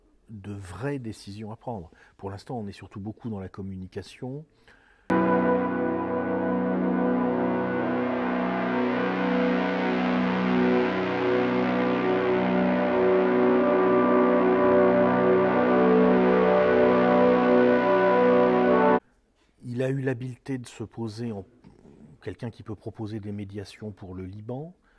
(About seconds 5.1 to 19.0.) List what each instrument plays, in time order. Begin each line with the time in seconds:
Already playing: synth drone B1 F#2, ambient pad B3 E4 B4 F#5 G5
5.70 synth drone B1 F#2, ambient pad B3, singing bowl F#4
6.90 ambient pad F#4
9.55 ambient pad D5
15.11 soft synth lead A4
16.89 soft synth lead B4
17.47 soft synth lead B4
18.66 soft synth lead A4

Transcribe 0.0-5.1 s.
de vraies décisions à prendre. Pour l'instant, on est surtout beaucoup dans la communication.